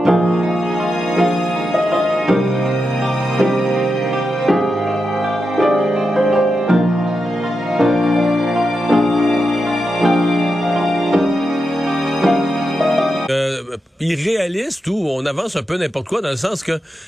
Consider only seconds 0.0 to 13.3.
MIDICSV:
0, 0, Header, 1, 5, 480
1, 0, Start_track
1, 0, Tempo, 738007
1, 38, Time_signature, 6, 3, 24, 8
1, 8637, End_track
2, 0, Start_track
2, 0, Title_t, "String section"
2, 0, Program_c, 0, 48
2, 51, Note_on_c, 0, 77, 53
2, 51, Note_on_c, 0, 80, 60
2, 51, Note_on_c, 0, 87, 71
2, 54, Note_on_c, 0, 70, 65
2, 1475, Note_off_c, 0, 87, 0
2, 1477, Note_off_c, 0, 80, 0
2, 1478, Note_off_c, 0, 77, 0
2, 1479, Note_off_c, 0, 70, 0
2, 1482, Note_on_c, 0, 87, 64
2, 1486, Note_on_c, 0, 79, 56
2, 1487, Note_on_c, 0, 82, 57
2, 1488, Note_on_c, 0, 72, 64
2, 2906, Note_off_c, 0, 87, 0
2, 2908, Note_off_c, 0, 82, 0
2, 4327, Note_off_c, 0, 79, 0
2, 4328, Note_off_c, 0, 72, 0
2, 4350, Note_on_c, 0, 75, 58
2, 4350, Note_on_c, 0, 77, 63
2, 4352, Note_on_c, 0, 70, 67
2, 5067, Note_off_c, 0, 75, 0
2, 5069, Note_on_c, 0, 86, 79
2, 5073, Note_on_c, 0, 74, 62
2, 5782, Note_off_c, 0, 77, 0
2, 5786, Note_off_c, 0, 70, 0
2, 5790, Note_on_c, 0, 77, 60
2, 5792, Note_off_c, 0, 74, 0
2, 5792, Note_on_c, 0, 68, 66
2, 5794, Note_on_c, 0, 82, 57
2, 7218, Note_off_c, 0, 86, 0
2, 7223, Note_off_c, 0, 77, 0
2, 7224, Note_off_c, 0, 68, 0
2, 7234, Note_on_c, 0, 79, 61
2, 7242, Note_on_c, 0, 73, 65
2, 7242, Note_on_c, 0, 87, 70
2, 8637, Note_off_c, 0, 73, 0
2, 8637, Note_off_c, 0, 79, 0
2, 8637, Note_off_c, 0, 82, 0
2, 8637, Note_off_c, 0, 87, 0
2, 8637, End_track
3, 0, Start_track
3, 0, Title_t, "Upright piano"
3, 0, Program_c, 1, 0
3, 0, Control_c, 1, 64, 127
3, 42, Note_on_c, 1, 53, 75
3, 46, Note_on_c, 1, 34, 63
3, 47, Control_c, 1, 64, 0
3, 50, Note_on_c, 1, 46, 67
3, 50, Note_on_c, 1, 58, 68
3, 52, Note_on_c, 1, 63, 73
3, 55, Note_on_c, 1, 68, 86
3, 176, Control_c, 1, 64, 127
3, 515, Note_off_c, 1, 53, 0
3, 519, Note_off_c, 1, 58, 0
3, 520, Note_off_c, 1, 63, 0
3, 521, Note_off_c, 1, 68, 0
3, 752, Note_on_c, 1, 53, 58
3, 755, Note_on_c, 1, 58, 50
3, 760, Note_on_c, 1, 63, 48
3, 761, Note_on_c, 1, 68, 65
3, 776, Note_on_c, 1, 77, 86
3, 1133, Note_on_c, 1, 75, 78
3, 1142, Note_off_c, 1, 77, 0
3, 1230, Note_off_c, 1, 53, 0
3, 1232, Note_off_c, 1, 58, 0
3, 1234, Note_off_c, 1, 63, 0
3, 1234, Note_off_c, 1, 68, 0
3, 1242, Note_off_c, 1, 75, 0
3, 1252, Note_on_c, 1, 75, 81
3, 1463, Note_off_c, 1, 34, 0
3, 1465, Note_off_c, 1, 46, 0
3, 1483, Note_on_c, 1, 72, 76
3, 1484, Note_on_c, 1, 60, 61
3, 1485, Note_on_c, 1, 55, 63
3, 1488, Note_on_c, 1, 48, 55
3, 1489, Note_on_c, 1, 36, 56
3, 1492, Note_on_c, 1, 63, 62
3, 1494, Control_c, 1, 64, 0
3, 1494, Note_on_c, 1, 70, 80
3, 1496, Note_off_c, 1, 75, 0
3, 1603, Control_c, 1, 64, 127
3, 1955, Note_off_c, 1, 60, 0
3, 1956, Note_off_c, 1, 55, 0
3, 1959, Note_off_c, 1, 63, 0
3, 1960, Note_off_c, 1, 70, 0
3, 2201, Note_on_c, 1, 55, 67
3, 2208, Note_on_c, 1, 63, 65
3, 2209, Note_on_c, 1, 60, 71
3, 2218, Note_on_c, 1, 67, 80
3, 2417, Note_off_c, 1, 72, 0
3, 2672, Note_off_c, 1, 55, 0
3, 2675, Note_off_c, 1, 63, 0
3, 2676, Note_off_c, 1, 60, 0
3, 2680, Note_off_c, 1, 67, 0
3, 2897, Note_off_c, 1, 48, 0
3, 2898, Note_off_c, 1, 36, 0
3, 2916, Note_on_c, 1, 67, 92
3, 2919, Note_on_c, 1, 32, 69
3, 2922, Note_on_c, 1, 44, 70
3, 2922, Note_on_c, 1, 60, 72
3, 2926, Note_on_c, 1, 63, 71
3, 2929, Note_on_c, 1, 68, 97
3, 2931, Control_c, 1, 64, 0
3, 3065, Control_c, 1, 64, 127
3, 3386, Note_off_c, 1, 67, 0
3, 3389, Note_off_c, 1, 60, 0
3, 3391, Note_off_c, 1, 63, 0
3, 3393, Note_off_c, 1, 68, 0
3, 3626, Note_on_c, 1, 60, 52
3, 3628, Note_on_c, 1, 67, 62
3, 3632, Note_on_c, 1, 63, 62
3, 3638, Note_on_c, 1, 68, 69
3, 3655, Note_on_c, 1, 74, 94
3, 4007, Note_on_c, 1, 72, 87
3, 4013, Note_off_c, 1, 74, 0
3, 4099, Note_off_c, 1, 60, 0
3, 4100, Note_off_c, 1, 67, 0
3, 4102, Note_off_c, 1, 63, 0
3, 4105, Note_off_c, 1, 68, 0
3, 4112, Note_off_c, 1, 72, 0
3, 4132, Note_on_c, 1, 72, 82
3, 4325, Note_off_c, 1, 32, 0
3, 4327, Note_off_c, 1, 44, 0
3, 4343, Note_on_c, 1, 53, 69
3, 4344, Note_on_c, 1, 58, 62
3, 4346, Note_off_c, 1, 72, 0
3, 4347, Note_on_c, 1, 34, 55
3, 4351, Note_on_c, 1, 46, 56
3, 4353, Note_on_c, 1, 63, 57
3, 4354, Note_on_c, 1, 70, 84
3, 4359, Control_c, 1, 64, 0
3, 4369, Note_off_c, 1, 70, 0
3, 4378, Note_off_c, 1, 63, 0
3, 4379, Note_on_c, 1, 70, 76
3, 4388, Note_on_c, 1, 63, 53
3, 4461, Control_c, 1, 64, 127
3, 4820, Note_off_c, 1, 53, 0
3, 4820, Note_off_c, 1, 58, 0
3, 5046, Note_off_c, 1, 34, 0
3, 5048, Note_off_c, 1, 46, 0
3, 5065, Note_off_c, 1, 70, 0
3, 5065, Note_on_c, 1, 53, 65
3, 5066, Note_on_c, 1, 58, 67
3, 5067, Note_off_c, 1, 63, 0
3, 5067, Note_on_c, 1, 34, 61
3, 5068, Note_on_c, 1, 46, 61
3, 5069, Note_on_c, 1, 62, 69
3, 5075, Note_on_c, 1, 70, 75
3, 5083, Control_c, 1, 64, 0
3, 5206, Control_c, 1, 64, 127
3, 5304, Note_on_c, 1, 74, 64
3, 5535, Note_off_c, 1, 74, 0
3, 5544, Note_off_c, 1, 53, 0
3, 5545, Note_off_c, 1, 58, 0
3, 5546, Note_off_c, 1, 62, 0
3, 5549, Note_off_c, 1, 70, 0
3, 5553, Note_on_c, 1, 77, 56
3, 5770, Note_off_c, 1, 34, 0
3, 5771, Note_off_c, 1, 46, 0
3, 5780, Note_off_c, 1, 77, 0
3, 5784, Note_on_c, 1, 53, 78
3, 5786, Note_on_c, 1, 58, 68
3, 5789, Note_on_c, 1, 34, 63
3, 5789, Note_on_c, 1, 46, 61
3, 5789, Note_on_c, 1, 62, 71
3, 5799, Note_on_c, 1, 68, 85
3, 5808, Control_c, 1, 64, 0
3, 5919, Control_c, 1, 64, 127
3, 6265, Note_off_c, 1, 53, 0
3, 6266, Note_off_c, 1, 58, 0
3, 6268, Note_off_c, 1, 62, 0
3, 6273, Note_off_c, 1, 68, 0
3, 6502, Note_on_c, 1, 53, 59
3, 6511, Note_on_c, 1, 58, 59
3, 6511, Note_on_c, 1, 62, 53
3, 6521, Note_on_c, 1, 68, 65
3, 6537, Note_on_c, 1, 79, 92
3, 6901, Note_off_c, 1, 79, 0
3, 6907, Note_on_c, 1, 77, 71
3, 6983, Note_off_c, 1, 53, 0
3, 6988, Note_off_c, 1, 58, 0
3, 6988, Note_off_c, 1, 62, 0
3, 6993, Note_off_c, 1, 68, 0
3, 7012, Note_off_c, 1, 77, 0
3, 7022, Note_on_c, 1, 77, 72
3, 7211, Note_off_c, 1, 34, 0
3, 7211, Note_off_c, 1, 46, 0
3, 7234, Note_on_c, 1, 55, 63
3, 7236, Note_off_c, 1, 77, 0
3, 7237, Note_on_c, 1, 39, 59
3, 7239, Note_on_c, 1, 61, 64
3, 7241, Note_on_c, 1, 51, 57
3, 7243, Note_on_c, 1, 70, 69
3, 7244, Note_on_c, 1, 63, 63
3, 7251, Control_c, 1, 64, 0
3, 7382, Control_c, 1, 64, 127
3, 7709, Note_off_c, 1, 55, 0
3, 7711, Note_off_c, 1, 61, 0
3, 7713, Note_off_c, 1, 70, 0
3, 7714, Note_off_c, 1, 63, 0
3, 7945, Note_on_c, 1, 55, 64
3, 7955, Note_on_c, 1, 61, 54
3, 7955, Note_on_c, 1, 63, 51
3, 7956, Note_on_c, 1, 70, 72
3, 7974, Note_on_c, 1, 77, 91
3, 8328, Note_on_c, 1, 75, 77
3, 8336, Note_off_c, 1, 77, 0
3, 8421, Note_off_c, 1, 55, 0
3, 8426, Note_off_c, 1, 61, 0
3, 8426, Note_off_c, 1, 63, 0
3, 8427, Note_off_c, 1, 70, 0
3, 8431, Note_off_c, 1, 75, 0
3, 8441, Note_on_c, 1, 75, 70
3, 8637, Note_off_c, 1, 39, 0
3, 8637, Note_off_c, 1, 51, 0
3, 8637, Note_off_c, 1, 75, 0
3, 8637, End_track
4, 0, Start_track
4, 0, Title_t, "Clean electric guitar"
4, 0, Program_c, 2, 27
4, 0, Note_on_c, 2, 62, 49
4, 41, Note_on_c, 2, 51, 73
4, 46, Note_on_c, 2, 65, 47
4, 85, Note_off_c, 2, 62, 0
4, 164, Note_on_c, 2, 56, 55
4, 281, Note_on_c, 2, 63, 50
4, 399, Note_off_c, 2, 56, 0
4, 407, Note_on_c, 2, 56, 65
4, 512, Note_off_c, 2, 65, 0
4, 520, Note_on_c, 2, 65, 56
4, 646, Note_off_c, 2, 63, 0
4, 649, Note_on_c, 2, 63, 54
4, 760, Note_off_c, 2, 51, 0
4, 762, Note_off_c, 2, 65, 0
4, 768, Note_on_c, 2, 51, 76
4, 771, Note_on_c, 2, 65, 53
4, 879, Note_off_c, 2, 56, 0
4, 887, Note_on_c, 2, 56, 59
4, 1011, Note_off_c, 2, 63, 0
4, 1013, Note_on_c, 2, 63, 56
4, 1115, Note_off_c, 2, 56, 0
4, 1123, Note_on_c, 2, 56, 60
4, 1239, Note_off_c, 2, 65, 0
4, 1247, Note_on_c, 2, 65, 65
4, 1361, Note_off_c, 2, 63, 0
4, 1364, Note_on_c, 2, 63, 55
4, 1474, Note_off_c, 2, 51, 0
4, 1482, Note_off_c, 2, 65, 0
4, 1482, Note_on_c, 2, 51, 77
4, 1484, Note_on_c, 2, 67, 62
4, 1533, Note_off_c, 2, 56, 0
4, 1603, Note_on_c, 2, 58, 55
4, 1724, Note_off_c, 2, 63, 0
4, 1726, Note_on_c, 2, 60, 55
4, 1839, Note_off_c, 2, 58, 0
4, 1847, Note_on_c, 2, 58, 62
4, 1961, Note_off_c, 2, 67, 0
4, 1964, Note_on_c, 2, 67, 58
4, 2081, Note_off_c, 2, 60, 0
4, 2084, Note_on_c, 2, 60, 55
4, 2203, Note_off_c, 2, 51, 0
4, 2214, Note_on_c, 2, 51, 77
4, 2215, Note_off_c, 2, 67, 0
4, 2218, Note_on_c, 2, 67, 64
4, 2325, Note_off_c, 2, 58, 0
4, 2333, Note_on_c, 2, 58, 60
4, 2440, Note_off_c, 2, 60, 0
4, 2448, Note_on_c, 2, 60, 59
4, 2566, Note_off_c, 2, 58, 0
4, 2574, Note_on_c, 2, 58, 64
4, 2678, Note_off_c, 2, 67, 0
4, 2686, Note_on_c, 2, 67, 63
4, 2804, Note_off_c, 2, 60, 0
4, 2811, Note_on_c, 2, 60, 55
4, 2913, Note_off_c, 2, 51, 0
4, 2921, Note_on_c, 2, 51, 80
4, 2923, Note_off_c, 2, 67, 0
4, 2974, Note_off_c, 2, 58, 0
4, 2974, Note_off_c, 2, 60, 0
4, 3049, Note_on_c, 2, 56, 53
4, 3171, Note_on_c, 2, 60, 53
4, 3283, Note_off_c, 2, 56, 0
4, 3410, Note_on_c, 2, 67, 54
4, 3519, Note_off_c, 2, 60, 0
4, 3526, Note_on_c, 2, 60, 55
4, 3635, Note_off_c, 2, 51, 0
4, 3642, Note_off_c, 2, 67, 0
4, 3645, Note_on_c, 2, 51, 80
4, 3762, Note_on_c, 2, 56, 62
4, 3870, Note_off_c, 2, 60, 0
4, 3878, Note_on_c, 2, 60, 59
4, 3985, Note_off_c, 2, 56, 0
4, 3993, Note_on_c, 2, 56, 63
4, 4115, Note_on_c, 2, 67, 65
4, 4227, Note_off_c, 2, 60, 0
4, 4235, Note_on_c, 2, 60, 56
4, 4343, Note_off_c, 2, 51, 0
4, 4350, Note_on_c, 2, 51, 75
4, 4353, Note_off_c, 2, 67, 0
4, 4357, Note_on_c, 2, 65, 66
4, 4400, Note_off_c, 2, 56, 0
4, 4402, Note_off_c, 2, 60, 0
4, 4474, Note_on_c, 2, 58, 52
4, 4595, Note_on_c, 2, 63, 50
4, 4715, Note_off_c, 2, 58, 0
4, 4718, Note_on_c, 2, 58, 66
4, 4834, Note_off_c, 2, 65, 0
4, 4836, Note_on_c, 2, 65, 54
4, 4951, Note_off_c, 2, 63, 0
4, 4959, Note_on_c, 2, 63, 53
4, 5074, Note_off_c, 2, 51, 0
4, 5081, Note_on_c, 2, 53, 77
4, 5083, Note_off_c, 2, 65, 0
4, 5086, Note_on_c, 2, 65, 63
4, 5126, Note_off_c, 2, 63, 0
4, 5199, Note_off_c, 2, 58, 0
4, 5201, Note_on_c, 2, 58, 53
4, 5327, Note_on_c, 2, 62, 56
4, 5446, Note_off_c, 2, 58, 0
4, 5449, Note_on_c, 2, 58, 60
4, 5559, Note_off_c, 2, 65, 0
4, 5567, Note_on_c, 2, 65, 58
4, 5678, Note_off_c, 2, 62, 0
4, 5686, Note_on_c, 2, 62, 49
4, 5796, Note_off_c, 2, 53, 0
4, 5801, Note_off_c, 2, 65, 0
4, 5804, Note_on_c, 2, 53, 66
4, 5809, Note_on_c, 2, 65, 62
4, 5852, Note_off_c, 2, 62, 0
4, 5929, Note_off_c, 2, 58, 0
4, 5931, Note_on_c, 2, 56, 55
4, 6047, Note_on_c, 2, 62, 47
4, 6161, Note_off_c, 2, 56, 0
4, 6169, Note_on_c, 2, 56, 63
4, 6279, Note_off_c, 2, 65, 0
4, 6287, Note_on_c, 2, 65, 54
4, 6403, Note_off_c, 2, 62, 0
4, 6411, Note_on_c, 2, 62, 50
4, 6522, Note_off_c, 2, 53, 0
4, 6525, Note_off_c, 2, 65, 0
4, 6529, Note_on_c, 2, 53, 76
4, 6534, Note_on_c, 2, 65, 54
4, 6636, Note_off_c, 2, 56, 0
4, 6644, Note_on_c, 2, 56, 59
4, 6760, Note_off_c, 2, 62, 0
4, 6768, Note_on_c, 2, 62, 54
4, 6876, Note_off_c, 2, 56, 0
4, 6884, Note_on_c, 2, 56, 64
4, 6990, Note_off_c, 2, 65, 0
4, 6998, Note_on_c, 2, 65, 58
4, 7115, Note_off_c, 2, 62, 0
4, 7122, Note_on_c, 2, 62, 54
4, 7237, Note_off_c, 2, 53, 0
4, 7240, Note_off_c, 2, 65, 0
4, 7240, Note_on_c, 2, 51, 79
4, 7242, Note_on_c, 2, 67, 63
4, 7291, Note_off_c, 2, 56, 0
4, 7291, Note_off_c, 2, 62, 0
4, 7362, Note_on_c, 2, 58, 56
4, 7478, Note_on_c, 2, 61, 51
4, 7593, Note_off_c, 2, 58, 0
4, 7600, Note_on_c, 2, 58, 60
4, 7717, Note_off_c, 2, 67, 0
4, 7719, Note_on_c, 2, 67, 57
4, 7831, Note_off_c, 2, 61, 0
4, 7839, Note_on_c, 2, 61, 58
4, 7947, Note_off_c, 2, 51, 0
4, 7955, Note_on_c, 2, 51, 77
4, 7957, Note_off_c, 2, 67, 0
4, 7960, Note_on_c, 2, 67, 65
4, 8071, Note_off_c, 2, 58, 0
4, 8079, Note_on_c, 2, 58, 57
4, 8193, Note_off_c, 2, 61, 0
4, 8200, Note_on_c, 2, 61, 54
4, 8311, Note_off_c, 2, 58, 0
4, 8319, Note_on_c, 2, 58, 64
4, 8434, Note_off_c, 2, 67, 0
4, 8442, Note_on_c, 2, 67, 62
4, 8550, Note_off_c, 2, 61, 0
4, 8558, Note_on_c, 2, 61, 59
4, 8637, Note_off_c, 2, 51, 0
4, 8637, Note_off_c, 2, 58, 0
4, 8637, Note_off_c, 2, 61, 0
4, 8637, Note_off_c, 2, 67, 0
4, 8637, End_track
5, 0, Start_track
5, 0, Title_t, "Upright bass"
5, 0, Program_c, 3, 32
5, 33, Note_on_c, 3, 34, 73
5, 1457, Note_off_c, 3, 34, 0
5, 1484, Note_on_c, 3, 36, 79
5, 2895, Note_off_c, 3, 36, 0
5, 2926, Note_on_c, 3, 32, 74
5, 4328, Note_off_c, 3, 32, 0
5, 4355, Note_on_c, 3, 34, 73
5, 5062, Note_off_c, 3, 34, 0
5, 5077, Note_on_c, 3, 34, 69
5, 5787, Note_off_c, 3, 34, 0
5, 5806, Note_on_c, 3, 34, 74
5, 7220, Note_off_c, 3, 34, 0
5, 7247, Note_on_c, 3, 39, 70
5, 8637, Note_off_c, 3, 39, 0
5, 8637, End_track
0, 0, End_of_file